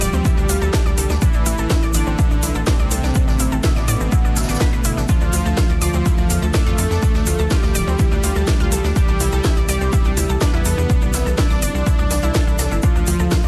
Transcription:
Already playing: D3 F3 G3 G4, downlifter
0.01 D1 D5 D6, open hi-hat, shaker
0.13 D2 C4 C5, shaker
0.25 E4 E5, kick, shaker
0.37 D2 D4 D5, shaker
0.49 D2 F4 F5, open hi-hat, shaker
0.62 D2 A4 A5, shaker
0.73 D4 D5, kick, snare, shaker
0.86 D2 D5 D6, shaker
0.98 C2 A4 A5, open hi-hat, shaker
1.10 D2 D4 D5, snare, shaker
1.22 E3 A3 D4 E4 D5, kick, shaker
1.33 A1 D4 D5, shaker
1.46 A1 E4 E5, open hi-hat, shaker
1.58 A1 A4 A5, shaker
1.70 E4 E5, kick, snare, shaker
1.82 A1 D5 D6, shaker
1.94 A1 D3 D4 D5 D6, open hi-hat, shaker
2.06 A1 C4 C5, shaker
2.18 E4 E5, kick, shaker
2.31 A1 D4 D5, shaker
2.42 B1 E4 E5, snare, open hi-hat, shaker
2.55 A1 A4 A5, shaker
2.67 C3 C4 D4 D5, kick, snare, shaker
2.79 C2 D5 D6, shaker
2.91 C2 A4 A5, open hi-hat, shaker
3.03 C2 D4 D5, snare, shaker
3.15 D3 D4 D5, kick, shaker
3.28 A1 D4 D5, snare, shaker
3.39 A1 E4 E5, open hi-hat, shaker
3.52 A1 A4 A5, shaker
3.63 B2 B3 E4 E5, kick, snare, shaker
3.76 A1 D5 D6, snare, shaker
3.88 A2 D5 D6, open hi-hat, shaker
4.00 A1 C4 C5, shaker
4.12 E4 E5, kick, shaker
4.24 A1 D4 D5, shaker
4.36 A1 E4 E5, snare, open hi-hat, shaker
4.43 snare, shaker
4.48 A1 D4 D5, snare, shaker
4.54 snare, shaker
4.60 B4 B5, kick, snare, shaker
4.73 A1 B4 B5, shaker
4.84 G1 E4 E5, open hi-hat, shaker
4.97 A1 D4 D5, snare, shaker
5.09 F3 D4 F4 D5, kick, shaker
5.21 D2 D4 D5, shaker
5.33 D2 F4 F5, open hi-hat, shaker
5.45 D2 A4 A5, shaker
5.57 F4 F5, kick, snare, shaker
5.70 D2 D5 D6, shaker
5.81 D2 F3 F4 D5 D6, open hi-hat, shaker
5.93 D2 C4 C5, shaker
6.06 E4 E5, kick, shaker
6.18 D2 D4 D5, shaker
6.29 E2 F4 F5, snare, open hi-hat, shaker
6.42 D2 A4 A5, shaker
6.54 A3 D4 A4 D5, kick, snare, shaker
6.66 F2 F4 F5, shaker
6.78 F2 A4 A5, open hi-hat, shaker
6.90 F2 D4 D5, snare, shaker
7.02 D4 D5, kick, shaker
7.15 D2 D4 D5, snare, shaker
7.26 D2 F4 F5, open hi-hat, shaker
7.39 D2 A4 A5, shaker
7.50 G3 F4 G4 F5, kick, snare, shaker
7.63 D2 D5 D6, snare, shaker
7.75 D1 D5 D6, open hi-hat, shaker
7.87 D2 C4 C5, shaker
7.99 E4 E5, kick, shaker
8.12 D2 D4 D5, shaker
8.23 D2 F4 F5, open hi-hat, shaker
8.36 D2 A4 A5, shaker
8.47 D4 D5, kick, snare, shaker
8.60 D2 F4 F5, shaker
8.72 C2 A4 A5, open hi-hat, shaker
8.84 D2 D4 D5, snare, shaker
8.96 C3 E3 G3 D4 G4 D5, kick, shaker
9.08 C2 D4 D5, shaker
9.20 C2 E4 E5, open hi-hat, shaker
9.32 C2 A4 A5, shaker
9.44 E4 E5, kick, snare, shaker
9.57 C2 D5 D6, shaker
9.69 C2 G3 G4 D5 D6, open hi-hat, shaker
9.81 C2 C4 C5, shaker
9.93 E4 E5, kick, shaker
10.05 C2 D4 D5, shaker
10.16 D2 E4 E5, snare, open hi-hat, shaker
10.29 C2 A4 A5, shaker
10.41 B3 D4 B4 D5, kick, snare, shaker
10.54 E2 E4 E5, shaker
10.65 E2 A4 A5, open hi-hat, shaker
10.78 E2 D4 D5, shaker
10.90 D4 D5, kick, shaker
11.02 C2 D4 D5, shaker
11.13 C2 E4 E5, snare, open hi-hat, shaker
11.26 C2 A4 A5, shaker
11.38 D4 E4 D5 E5, kick, snare, shaker
11.50 C2 D5 D6, snare, shaker
11.62 G1 D5 D6, open hi-hat, shaker
11.74 C2 C4 C5, shaker
11.86 E4 E5, kick, shaker
11.99 D2 D4 D5, shaker
12.11 C2 D4 D5, snare, open hi-hat, shaker
12.23 C2 E4 E5, shaker
12.34 A4 A5, kick, snare, shaker
12.47 C2 E4 E5, shaker
12.59 C2 A4 A5, snare, open hi-hat, shaker
12.71 G1 E4 E5, shaker
12.83 D3 F3 A3 D4 F4 D5, kick, shaker
12.95 D2 D4 D5, shaker
13.07 D2 F4 F5, open hi-hat, shaker
13.19 D2 A4 A5, shaker
13.31 F4 F5, kick, snare, shaker
13.43 D2 D5 D6, shaker

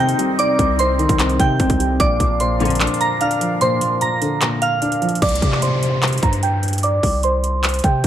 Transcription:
Already playing: C3 D#3 C4 D#4 A#4
0.00 C4 G5 G6
0.09 closed hi-hat
0.18 G3, closed hi-hat
0.39 C3 D5 D6, closed hi-hat
0.59 C2 C3, kick, closed hi-hat
0.79 C3 C5 C6, closed hi-hat
0.99 D#3, closed hi-hat
1.09 C2, kick, closed hi-hat
1.19 C3, clap, closed hi-hat
1.29 closed hi-hat
1.39 C3 G5 G6, kick, closed hi-hat
1.60 C2 C4, kick, closed hi-hat
1.70 C2, kick, closed hi-hat
1.80 G3, closed hi-hat
2.00 A#1 A#2 D4 A#4 D5 F5 D6, kick, closed hi-hat
2.20 A#1 A#2, kick, closed hi-hat
2.40 A#2 C5 C6, closed hi-hat
2.60 A#1 F2 D3, closed hi-hat
2.65 closed hi-hat
2.70 closed hi-hat
2.75 closed hi-hat
2.80 A#2, clap, closed hi-hat
2.87 closed hi-hat
2.94 closed hi-hat
3.01 A#5 A#6, closed hi-hat
3.21 D4 F5 F6, closed hi-hat
3.31 closed hi-hat
3.41 F3, closed hi-hat
3.61 A#2 C5 C6, closed hi-hat
3.81 A#2, closed hi-hat
4.01 A#2 A#5 A#6, closed hi-hat
4.22 D3, closed hi-hat
4.41 A#2, clap, closed hi-hat
4.62 F5 F6, closed hi-hat
4.82 D4, closed hi-hat
4.92 closed hi-hat
5.02 F3, closed hi-hat
5.09 closed hi-hat
5.15 closed hi-hat
5.22 C2 D5 D6, kick, closed hi-hat, crash, downlifter
5.29 closed hi-hat
5.35 closed hi-hat
5.42 C3, kick, closed hi-hat
5.52 clap
5.62 C5 C6, closed hi-hat
5.83 closed hi-hat
6.03 clap, closed hi-hat
6.08 closed hi-hat
6.13 closed hi-hat
6.18 closed hi-hat
6.23 G2 A#5 A#6, kick, closed hi-hat
6.33 closed hi-hat
6.43 G5 G6, closed hi-hat
6.63 closed hi-hat
6.68 closed hi-hat
6.73 closed hi-hat
6.78 closed hi-hat
6.83 D5 D6, closed hi-hat
7.03 C2, kick, open hi-hat
7.23 C5 C6, closed hi-hat
7.44 closed hi-hat
7.64 clap, closed hi-hat
7.69 closed hi-hat
7.74 closed hi-hat
7.79 closed hi-hat
7.84 C3 G5 G6, kick, closed hi-hat

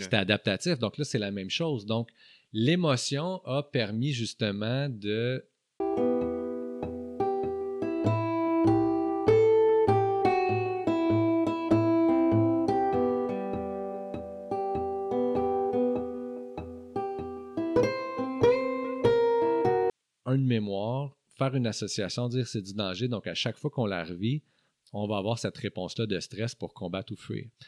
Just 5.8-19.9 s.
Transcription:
Already playing: E2 E4 G4
5.97 B3
6.21 E2
6.83 E2
7.20 G4
7.43 E2
7.82 E4
8.04 A2 E4
8.64 A2 G4
9.27 A2 A4
9.87 A2 G4
10.25 F#4
10.49 A2
10.87 E4
11.10 A2
11.47 E4
11.71 A2 E4
12.08 C4
12.32 A2
12.68 G4
12.93 E2 B3
13.29 G3
13.53 E2
14.14 E2
14.51 G4
14.75 E2
15.11 B3
15.35 E2 G4
15.73 B3
15.95 E2
16.57 E2
16.96 G4
17.19 E2
17.57 E4
17.76 C3 B4
17.83 C5
18.18 C4
18.41 C3 C5
19.04 C3 A#4
19.42 E4
19.65 C3 F#4

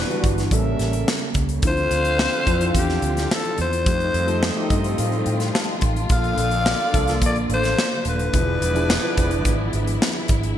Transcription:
Already playing: D3 E3 G3 B3 D4 F#4 G4 B4 D5
0.10 E3 G3 D4 F#4, closed hi-hat
0.24 G1, kick, closed hi-hat
0.38 snare, closed hi-hat
0.51 A1 C#3 G3 A#3 C#4 A4 A#4 E5, kick, closed hi-hat
0.79 A1, snare, closed hi-hat
0.93 closed hi-hat
1.08 snare
1.34 C#2, kick, closed hi-hat
1.49 closed hi-hat
1.62 D2 D3 F3 C4 D4 E4 A4 F5, kick, closed hi-hat
1.67 F4 C5
1.77 closed hi-hat
1.91 D2, closed hi-hat
2.05 closed hi-hat
2.19 snare
2.33 closed hi-hat
2.46 F2 E3 C4 D4 F4, kick, closed hi-hat
2.59 F3 C4 D4 E4, closed hi-hat
2.67 F4
2.75 E2 G4, kick, closed hi-hat
2.89 snare
3.02 D2, closed hi-hat
3.17 snare, closed hi-hat
3.31 A4, snare
3.45 closed hi-hat
3.58 E2 C5, closed hi-hat
3.73 closed hi-hat
3.86 F2 D#3 F3 G3 A3 C4 D#4 F4 G4 A4 D#5, kick, closed hi-hat
4.00 closed hi-hat
4.14 F2, closed hi-hat
4.27 F3 A3 D#4 A4, closed hi-hat
4.43 snare
4.56 F3 A3 D#4 G4
4.70 G2 D#5, kick, closed hi-hat
4.84 closed hi-hat
4.98 A2 F5, closed hi-hat
5.12 closed hi-hat
5.26 A2 G5, closed hi-hat
5.40 snare, closed hi-hat
5.54 A5, snare
5.81 A1 C6, kick, closed hi-hat
5.96 closed hi-hat
6.09 A#1 D3 F3 A#3 D4 G#4 A4 D5 F5, kick, closed hi-hat
6.17 A4
6.24 closed hi-hat
6.37 A#1, closed hi-hat
6.51 closed hi-hat
6.66 snare
6.93 C2 F3 A#3 D4 A4, kick, closed hi-hat
7.08 F3 A#3 D4 A4, snare, closed hi-hat
7.22 A#1, kick, closed hi-hat
7.26 D5
7.36 closed hi-hat
7.50 A1, closed hi-hat
7.54 C5
7.63 snare, closed hi-hat
7.78 snare
8.05 D#1, closed hi-hat
8.10 B4
8.19 closed hi-hat
8.33 E1 F3 G#3 B3 D4 E4 G#4 D5, kick, closed hi-hat
8.61 E1, closed hi-hat
8.74 F3 D4 E4 G#4, closed hi-hat
8.90 snare
9.03 F3 D4 E4 B4
9.17 F1, kick, closed hi-hat
9.31 closed hi-hat
9.45 G#1, kick, closed hi-hat
9.73 G#1, closed hi-hat
9.87 closed hi-hat
10.02 snare
10.28 G#1, kick, closed hi-hat
10.43 closed hi-hat

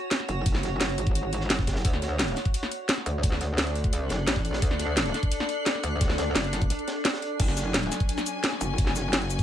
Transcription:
Already playing: F#4 C#5 F#5
0.11 snare, closed hi-hat
0.20 snare
0.29 F#1, closed hi-hat
0.46 kick, closed hi-hat
0.55 snare
0.63 snare, closed hi-hat
0.81 F#1, snare, closed hi-hat
0.89 closed hi-hat
0.98 G#1, closed hi-hat
1.07 kick, closed hi-hat
1.15 closed hi-hat
1.33 closed hi-hat
1.41 snare
1.50 F#1, snare, closed hi-hat
1.59 kick
1.67 kick, snare, closed hi-hat
1.76 snare, closed hi-hat
1.85 D2 D4, kick, closed hi-hat
1.93 snare
2.02 snare, closed hi-hat
2.07 A4 D5
2.19 snare, closed hi-hat
2.28 closed hi-hat
2.36 snare, closed hi-hat
2.45 kick, closed hi-hat
2.54 closed hi-hat
2.62 snare, closed hi-hat
2.71 closed hi-hat
2.89 snare, closed hi-hat
2.97 snare
3.06 D2, closed hi-hat
3.23 kick, closed hi-hat
3.32 snare
3.41 snare, closed hi-hat
3.57 D2, snare, closed hi-hat
3.67 closed hi-hat
3.75 closed hi-hat
3.84 kick, closed hi-hat
3.93 closed hi-hat
4.09 F#1, snare, closed hi-hat
4.27 A1, snare, closed hi-hat
4.36 kick
4.45 closed hi-hat
4.53 snare, closed hi-hat
4.62 D2, kick, closed hi-hat
4.71 snare
4.79 snare, closed hi-hat
4.97 snare, closed hi-hat
5.06 closed hi-hat
5.14 snare, closed hi-hat
5.23 kick, closed hi-hat
5.32 closed hi-hat
5.40 snare, closed hi-hat
5.49 closed hi-hat
5.66 snare, closed hi-hat
5.75 snare
5.83 D2, closed hi-hat
6.01 kick, snare, closed hi-hat
6.10 snare
6.18 snare, closed hi-hat
6.35 F#1, snare, closed hi-hat
6.44 closed hi-hat
6.53 snare, closed hi-hat
6.62 kick, closed hi-hat
6.70 closed hi-hat
6.79 closed hi-hat
6.88 snare, closed hi-hat
7.05 snare, closed hi-hat
7.13 snare, closed hi-hat
7.22 closed hi-hat
7.40 F#1 F#3 C#4 F#4 G#5, kick, closed hi-hat, crash
7.48 snare
7.57 snare, closed hi-hat, shaker
7.74 snare, closed hi-hat
7.83 closed hi-hat
7.92 C#5, snare, closed hi-hat, shaker
8.00 kick, closed hi-hat
8.09 closed hi-hat
8.18 snare, shaker
8.26 closed hi-hat, shaker
8.39 G#5
8.43 snare, closed hi-hat
8.52 snare
8.61 F#1, closed hi-hat, shaker
8.78 kick, closed hi-hat
8.87 snare
8.96 snare, closed hi-hat, shaker
9.13 F#1, snare, closed hi-hat
9.22 closed hi-hat
9.30 closed hi-hat, shaker
9.39 closed hi-hat, shaker

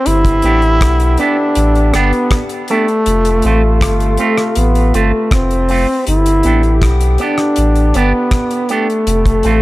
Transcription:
0.05 G1 D3 B3 E4 G4, closed hi-hat
0.25 kick, closed hi-hat
0.42 A1 B3 D4 G4, closed hi-hat
0.62 closed hi-hat
0.81 B1, kick, cross-stick, closed hi-hat
1.00 muted clean electric guitar stroke, closed hi-hat
1.17 B3 D4 G4, closed hi-hat
1.55 A1, closed hi-hat
1.75 closed hi-hat
1.94 G1 B3 D4 G4, cross-stick, closed hi-hat
2.13 closed hi-hat
2.31 kick, cross-stick, closed hi-hat
2.49 closed hi-hat
2.68 A3 B3 D4 G4, closed hi-hat
2.88 closed hi-hat
3.06 F1 C3 A3 F4, closed hi-hat
3.25 closed hi-hat
3.42 A1 A3 C4 F4, closed hi-hat
3.81 G1, kick, cross-stick, closed hi-hat
4.00 muted clean electric guitar stroke, closed hi-hat
4.17 A3 C4 F4, closed hi-hat
4.38 cross-stick, closed hi-hat
4.55 A1 B3, closed hi-hat
4.75 closed hi-hat
4.94 G1 A3 C4 F4, closed hi-hat
5.31 F1 C4, kick, cross-stick, closed hi-hat
5.51 closed hi-hat
5.69 A3 C4 F4, open hi-hat
6.06 G1 D3 B3 E4 G4, closed hi-hat
6.26 closed hi-hat
6.43 A1 B3 D4 G4, closed hi-hat
6.63 closed hi-hat
6.82 B1, kick, cross-stick, closed hi-hat
7.01 muted clean electric guitar stroke, closed hi-hat
7.18 B3 D4 G4, closed hi-hat
7.38 cross-stick, closed hi-hat
7.56 A1, closed hi-hat
7.76 closed hi-hat
7.94 G1 B3 D4 G4, closed hi-hat
8.31 kick, cross-stick, closed hi-hat
8.51 closed hi-hat
8.69 A3 B3 D4 G4, closed hi-hat
8.90 closed hi-hat
9.07 F1 C3 F3 A4, closed hi-hat
9.26 kick, closed hi-hat
9.43 A1 A3 C4 F4, closed hi-hat

